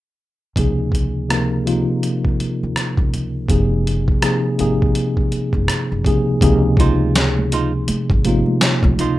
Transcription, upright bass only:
0, 0, Header, 1, 3, 480
1, 0, Start_track
1, 0, Key_signature, -5, "major"
1, 0, Tempo, 731707
1, 367, Time_signature, 4, 2, 24, 8
1, 6028, End_track
2, 0, Start_track
2, 0, Title_t, "Upright bass"
2, 0, Program_c, 0, 32
2, 372, Note_on_c, 0, 37, 83
2, 1210, Note_off_c, 0, 37, 0
2, 1727, Note_on_c, 0, 39, 68
2, 1801, Note_off_c, 0, 39, 0
2, 1957, Note_on_c, 0, 37, 79
2, 2035, Note_off_c, 0, 37, 0
2, 2061, Note_on_c, 0, 37, 61
2, 2259, Note_off_c, 0, 37, 0
2, 2292, Note_on_c, 0, 30, 85
2, 2697, Note_off_c, 0, 30, 0
2, 3015, Note_on_c, 0, 32, 84
2, 3215, Note_off_c, 0, 32, 0
2, 3633, Note_on_c, 0, 30, 82
2, 3712, Note_off_c, 0, 30, 0
2, 3882, Note_on_c, 0, 30, 77
2, 3958, Note_off_c, 0, 30, 0
2, 3972, Note_on_c, 0, 37, 72
2, 4174, Note_off_c, 0, 37, 0
2, 4212, Note_on_c, 0, 37, 106
2, 5143, Note_off_c, 0, 37, 0
2, 5317, Note_on_c, 0, 32, 86
2, 5519, Note_off_c, 0, 32, 0
2, 5796, Note_on_c, 0, 36, 99
2, 5874, Note_off_c, 0, 36, 0
2, 5895, Note_on_c, 0, 37, 75
2, 6028, Note_off_c, 0, 37, 0
2, 6028, End_track
3, 0, Start_track
3, 0, Title_t, "Muted upright bass strokes"
3, 1581, Note_on_c, 9, 29, 38
3, 1646, Note_off_c, 9, 29, 0
3, 3497, Note_on_c, 9, 29, 37
3, 3563, Note_off_c, 9, 29, 0
3, 5176, Note_on_c, 9, 29, 44
3, 5242, Note_off_c, 9, 29, 0
3, 6028, End_track
0, 0, End_of_file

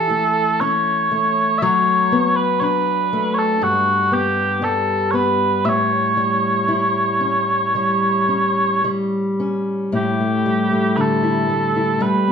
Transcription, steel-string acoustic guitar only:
0, 0, Header, 1, 2, 480
1, 0, Start_track
1, 0, Tempo, 1008403
1, 771, Time_signature, 4, 2, 24, 8
1, 2687, Tempo, 1048951
1, 3647, Tempo, 1098901
1, 4607, Tempo, 1045296
1, 5699, End_track
2, 0, Start_track
2, 0, Title_t, "Steel-string acoustic guitar"
2, 0, Program_c, 0, 25
2, 0, Note_on_c, 0, 52, 67
2, 0, Note_on_c, 0, 67, 58
2, 47, Note_on_c, 0, 57, 55
2, 62, Note_off_c, 0, 67, 0
2, 290, Note_on_c, 0, 61, 53
2, 529, Note_off_c, 0, 57, 0
2, 531, Note_on_c, 0, 57, 52
2, 772, Note_on_c, 0, 54, 78
2, 817, Note_off_c, 0, 52, 0
2, 820, Note_off_c, 0, 61, 0
2, 1010, Note_on_c, 0, 59, 55
2, 1024, Note_off_c, 0, 57, 0
2, 1244, Note_on_c, 0, 62, 57
2, 1489, Note_on_c, 0, 57, 54
2, 1721, Note_on_c, 0, 43, 68
2, 1774, Note_off_c, 0, 54, 0
2, 1775, Note_off_c, 0, 57, 0
2, 1960, Note_off_c, 0, 59, 0
2, 1960, Note_on_c, 0, 59, 55
2, 2199, Note_on_c, 0, 55, 50
2, 2438, Note_off_c, 0, 59, 0
2, 2443, Note_on_c, 0, 59, 51
2, 2684, Note_off_c, 0, 43, 0
2, 2689, Note_on_c, 0, 45, 69
2, 2734, Note_off_c, 0, 59, 0
2, 2901, Note_off_c, 0, 62, 0
2, 2925, Note_off_c, 0, 55, 0
2, 2927, Note_on_c, 0, 55, 47
2, 3162, Note_on_c, 0, 64, 56
2, 3401, Note_on_c, 0, 61, 48
2, 3647, Note_off_c, 0, 55, 0
2, 3649, Note_on_c, 0, 55, 48
2, 3878, Note_off_c, 0, 61, 0
2, 3884, Note_on_c, 0, 61, 45
2, 4126, Note_off_c, 0, 55, 0
2, 4128, Note_on_c, 0, 55, 45
2, 4364, Note_off_c, 0, 61, 0
2, 4369, Note_on_c, 0, 61, 46
2, 4595, Note_off_c, 0, 45, 0
2, 4599, Note_on_c, 0, 45, 58
2, 4601, Note_off_c, 0, 64, 0
2, 4603, Note_on_c, 0, 64, 48
2, 4655, Note_off_c, 0, 61, 0
2, 4727, Note_on_c, 0, 57, 39
2, 4740, Note_off_c, 0, 55, 0
2, 4845, Note_on_c, 0, 55, 42
2, 4961, Note_off_c, 0, 57, 0
2, 4963, Note_on_c, 0, 57, 41
2, 5080, Note_on_c, 0, 50, 51
2, 5193, Note_off_c, 0, 64, 0
2, 5199, Note_on_c, 0, 64, 47
2, 5319, Note_off_c, 0, 57, 0
2, 5320, Note_on_c, 0, 57, 44
2, 5438, Note_off_c, 0, 64, 0
2, 5443, Note_on_c, 0, 64, 48
2, 5552, Note_off_c, 0, 50, 0
2, 5554, Note_off_c, 0, 55, 0
2, 5554, Note_on_c, 0, 55, 62
2, 5555, Note_off_c, 0, 64, 0
2, 5557, Note_on_c, 0, 62, 51
2, 5611, Note_off_c, 0, 45, 0
2, 5677, Note_off_c, 0, 57, 0
2, 5679, Note_on_c, 0, 59, 46
2, 5699, Note_off_c, 0, 55, 0
2, 5699, Note_off_c, 0, 59, 0
2, 5699, Note_off_c, 0, 62, 0
2, 5699, End_track
0, 0, End_of_file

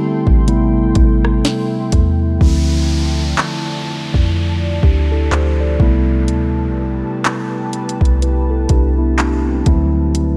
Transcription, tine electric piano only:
0, 0, Header, 1, 2, 480
1, 0, Start_track
1, 0, Tempo, 967742
1, 1194, Time_signature, 4, 2, 24, 8
1, 5139, End_track
2, 0, Start_track
2, 0, Title_t, "Tine electric piano"
2, 0, Program_c, 0, 4
2, 0, Control_c, 0, 64, 127
2, 0, Note_on_c, 0, 50, 85
2, 0, Note_on_c, 0, 55, 82
2, 0, Note_on_c, 0, 57, 81
2, 0, Note_on_c, 0, 59, 60
2, 0, Note_on_c, 0, 60, 78
2, 0, Note_on_c, 0, 64, 95
2, 0, Note_on_c, 0, 67, 92
2, 228, Note_off_c, 0, 55, 0
2, 229, Note_off_c, 0, 57, 0
2, 232, Note_on_c, 0, 48, 93
2, 233, Note_off_c, 0, 50, 0
2, 234, Note_on_c, 0, 55, 86
2, 235, Note_on_c, 0, 57, 90
2, 237, Note_off_c, 0, 60, 0
2, 238, Note_off_c, 0, 67, 0
2, 239, Note_off_c, 0, 59, 0
2, 239, Note_on_c, 0, 59, 87
2, 240, Control_c, 0, 64, 0
2, 241, Note_off_c, 0, 64, 0
2, 241, Note_on_c, 0, 64, 105
2, 335, Control_c, 0, 64, 127
2, 1123, Note_off_c, 0, 48, 0
2, 1125, Note_off_c, 0, 55, 0
2, 1125, Note_off_c, 0, 57, 0
2, 1127, Note_off_c, 0, 59, 0
2, 1128, Note_off_c, 0, 64, 0
2, 1194, Note_on_c, 0, 50, 76
2, 1197, Note_on_c, 0, 53, 69
2, 1200, Note_on_c, 0, 57, 68
2, 1201, Note_on_c, 0, 60, 71
2, 1202, Control_c, 0, 64, 0
2, 1203, Note_on_c, 0, 64, 88
2, 1286, Control_c, 0, 64, 127
2, 2085, Note_off_c, 0, 50, 0
2, 2086, Note_off_c, 0, 53, 0
2, 2087, Note_off_c, 0, 57, 0
2, 2088, Note_off_c, 0, 60, 0
2, 2089, Note_off_c, 0, 64, 0
2, 2399, Note_on_c, 0, 67, 62
2, 2403, Note_on_c, 0, 62, 50
2, 2529, Note_off_c, 0, 67, 0
2, 2531, Note_off_c, 0, 62, 0
2, 2538, Note_on_c, 0, 69, 66
2, 2541, Note_on_c, 0, 64, 57
2, 2632, Note_off_c, 0, 69, 0
2, 2633, Note_off_c, 0, 64, 0
2, 2639, Note_on_c, 0, 72, 64
2, 2641, Note_on_c, 0, 67, 55
2, 2769, Note_off_c, 0, 72, 0
2, 2770, Note_off_c, 0, 67, 0
2, 2780, Note_on_c, 0, 74, 57
2, 2782, Note_on_c, 0, 69, 49
2, 2875, Note_on_c, 0, 47, 68
2, 2877, Note_on_c, 0, 55, 84
2, 2879, Note_on_c, 0, 57, 78
2, 2880, Control_c, 0, 64, 0
2, 2882, Note_on_c, 0, 59, 83
2, 2884, Note_on_c, 0, 64, 99
2, 2907, Note_on_c, 0, 48, 83
2, 2912, Note_off_c, 0, 47, 0
2, 2979, Control_c, 0, 64, 127
2, 3005, Note_off_c, 0, 74, 0
2, 3006, Note_off_c, 0, 69, 0
2, 3766, Note_off_c, 0, 55, 0
2, 3767, Note_off_c, 0, 57, 0
2, 3769, Note_off_c, 0, 59, 0
2, 3770, Note_off_c, 0, 64, 0
2, 3781, Note_off_c, 0, 48, 0
2, 4078, Note_on_c, 0, 71, 60
2, 4082, Note_on_c, 0, 64, 53
2, 4209, Note_off_c, 0, 71, 0
2, 4211, Note_off_c, 0, 64, 0
2, 4216, Note_on_c, 0, 69, 63
2, 4220, Note_on_c, 0, 64, 55
2, 4311, Note_off_c, 0, 69, 0
2, 4313, Note_off_c, 0, 64, 0
2, 4318, Note_on_c, 0, 67, 66
2, 4321, Note_on_c, 0, 62, 60
2, 4448, Note_off_c, 0, 67, 0
2, 4450, Note_off_c, 0, 62, 0
2, 4456, Note_on_c, 0, 64, 73
2, 4460, Note_on_c, 0, 59, 59
2, 4551, Note_off_c, 0, 64, 0
2, 4553, Note_off_c, 0, 59, 0
2, 4558, Note_on_c, 0, 62, 68
2, 4561, Note_on_c, 0, 57, 55
2, 4689, Note_off_c, 0, 62, 0
2, 4690, Note_off_c, 0, 57, 0
2, 4697, Note_on_c, 0, 60, 57
2, 4701, Note_on_c, 0, 55, 47
2, 4793, Note_on_c, 0, 50, 82
2, 4794, Note_off_c, 0, 60, 0
2, 4795, Note_on_c, 0, 54, 78
2, 4797, Note_on_c, 0, 57, 82
2, 4800, Control_c, 0, 64, 0
2, 4800, Note_on_c, 0, 60, 79
2, 4802, Note_on_c, 0, 64, 99
2, 4896, Control_c, 0, 64, 127
2, 4925, Note_off_c, 0, 55, 0
2, 5139, Note_off_c, 0, 50, 0
2, 5139, Note_off_c, 0, 54, 0
2, 5139, Note_off_c, 0, 57, 0
2, 5139, Note_off_c, 0, 60, 0
2, 5139, Note_off_c, 0, 64, 0
2, 5139, End_track
0, 0, End_of_file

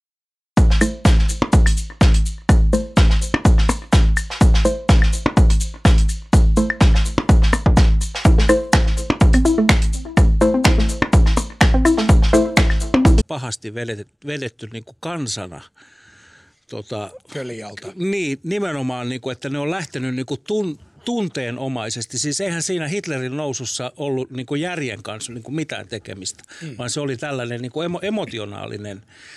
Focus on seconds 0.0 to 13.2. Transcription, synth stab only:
0, 0, Header, 1, 2, 480
1, 0, Start_track
1, 0, Key_signature, 0, "minor"
1, 0, Tempo, 480000
1, 571, Time_signature, 4, 2, 24, 8
1, 13218, End_track
2, 0, Start_track
2, 0, Title_t, "Synth stab"
2, 0, Program_c, 0, 62
2, 811, Note_on_c, 0, 57, 77
2, 812, Note_on_c, 0, 64, 70
2, 812, Note_on_c, 0, 72, 87
2, 884, Note_off_c, 0, 57, 0
2, 884, Note_off_c, 0, 64, 0
2, 884, Note_off_c, 0, 72, 0
2, 2731, Note_on_c, 0, 57, 78
2, 2731, Note_on_c, 0, 64, 71
2, 2731, Note_on_c, 0, 72, 86
2, 2804, Note_off_c, 0, 57, 0
2, 2804, Note_off_c, 0, 64, 0
2, 2804, Note_off_c, 0, 72, 0
2, 4651, Note_on_c, 0, 57, 76
2, 4651, Note_on_c, 0, 64, 73
2, 4651, Note_on_c, 0, 72, 85
2, 4724, Note_off_c, 0, 57, 0
2, 4724, Note_off_c, 0, 64, 0
2, 4724, Note_off_c, 0, 72, 0
2, 6571, Note_on_c, 0, 57, 79
2, 6571, Note_on_c, 0, 64, 72
2, 6571, Note_on_c, 0, 72, 85
2, 6644, Note_off_c, 0, 57, 0
2, 6644, Note_off_c, 0, 64, 0
2, 6644, Note_off_c, 0, 72, 0
2, 8491, Note_on_c, 0, 57, 77
2, 8491, Note_on_c, 0, 64, 73
2, 8491, Note_on_c, 0, 72, 86
2, 8564, Note_off_c, 0, 57, 0
2, 8564, Note_off_c, 0, 64, 0
2, 8564, Note_off_c, 0, 72, 0
2, 10411, Note_on_c, 0, 64, 73
2, 10412, Note_on_c, 0, 57, 79
2, 10412, Note_on_c, 0, 72, 86
2, 10484, Note_off_c, 0, 57, 0
2, 10484, Note_off_c, 0, 64, 0
2, 10484, Note_off_c, 0, 72, 0
2, 12331, Note_on_c, 0, 57, 80
2, 12331, Note_on_c, 0, 64, 74
2, 12331, Note_on_c, 0, 72, 87
2, 12404, Note_off_c, 0, 57, 0
2, 12404, Note_off_c, 0, 64, 0
2, 12404, Note_off_c, 0, 72, 0
2, 13218, End_track
0, 0, End_of_file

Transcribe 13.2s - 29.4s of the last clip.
pahasti vedetty, vedetty niin kuin kansana– Tota, Kölialta. Niin, nimenomaan, niin kuin, että ne on lähtenyt niin kuin tun, tunteenomaisesti. Siis eihän siinä Hitlerin nousussa ollut niin kuin järjen kanssa niin kuin mitään tekemistä, mm. vaan se oli tällainen niin kuin emo, emotionaalinen